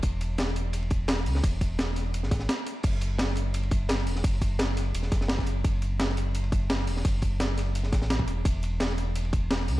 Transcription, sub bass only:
\new Staff \with { instrumentName = "Sub bass" } { \clef bass \time 4/4 \key fis \minor \tempo 4 = 171 e,,2.~ e,,8 cis,8 | e,,2~ e,,16 gis,,8. r4 | fis,,2.~ fis,,8 e,,8 | fis,,2 e,,8 fis,,4. |
fis,,2.~ fis,,8 e,,8 | fis,,2~ fis,,8 a,,4 e,,8 | e,,2.~ e,,8 cis,8 | }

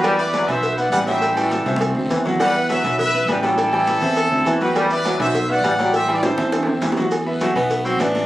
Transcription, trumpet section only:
\new Staff \with { instrumentName = "Trumpet section" } { \time 4/4 \key e \minor \tempo 4 = 204 <g' b'>8 <b' d''>4 <c'' e''>4 <d'' fis''>8 <b' fis''>8 <c'' e''>8~ | <c'' e''>8 <fis' a'>2 r4. | <b' fis''>4 <b' e''>4 <b' e''>4 <g' b'>8 <e' a'>8~ | <e' a'>2.~ <e' a'>8 <g' b'>8~ |
<g' b'>8 <b' d''>4 <c'' e''>4 <d'' fis''>4. | \tuplet 3/2 { <c'' e''>4 <b' d''>8 } <a' c''>4. r4. | r1 | }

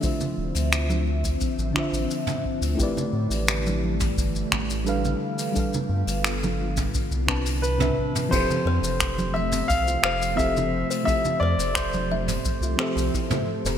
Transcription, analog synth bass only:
\new Staff \with { instrumentName = "Analog synth bass" } { \clef bass \time 4/4 \key f \lydian \tempo 4 = 87 r8 d,,16 d,4~ d,16 r16 a,,16 r16 a,,16 r8. d,16 | a,,16 r16 a,16 a,,4~ a,,16 g,,8 a,,4 r8 | r8 g,16 g,,4~ g,,16 r16 c,4~ c,16 r8 | f,,16 r16 f,16 f,,4~ f,,16 c,8 f,,4~ f,,16 r16 |
r8 f,16 f,,4~ f,,16 r16 c,16 r16 c,16 r8. f,,16 | }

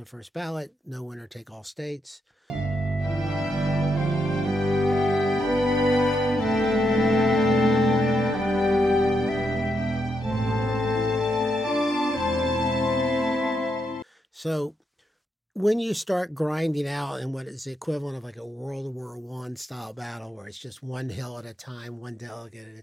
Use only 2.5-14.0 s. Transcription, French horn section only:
\new Staff \with { instrumentName = "French horn section" } { \time 4/4 \key a \minor \tempo 4 = 62 r8 e'4 f'8 g'4 b'4 | a'2 g'4. r8 | a'4. d''8 c''2 | }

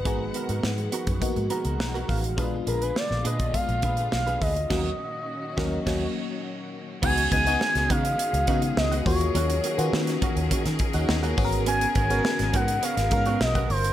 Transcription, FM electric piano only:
\new Staff \with { instrumentName = "FM electric piano" } { \time 4/4 \key ees \minor \tempo 4 = 103 << { r2 r8 bes''8 ges''8 f''8 | r1 | r1 | r1 |
r2 r8. ees'16 <ees' ges'>16 <ges' bes'>8 r16 | r1 | } \\ { <aes ces' ees' aes'>4. r8 <bes ces' ees' ges'>4. r8 | <aes ces' d' f'>4. r8 <aes ces' d' f'>4. r8 | <ges bes des'>8 r4 <ges bes des'>8 <ges bes des'>8 r4. | <aes ces' ees' ges'>8 r16 <aes ces' ees' ges'>4~ <aes ces' ees' ges'>16 r8 <aes ces' ees' ges'>4 <bes des' f' ges'>8~ |
<bes des' f' ges'>8 r16 <bes des' f' ges'>4~ <bes des' f' ges'>16 r4. <ces' des' ges' aes' bes'>8~ | <ces' des' ges' aes' bes'>8 r16 <ces' des' ges' bes'>4~ <ces' des' ges' bes'>16 r8 <ces' des' ges' bes'>4~ <ces' des' ges' bes'>16 r16 | } >> }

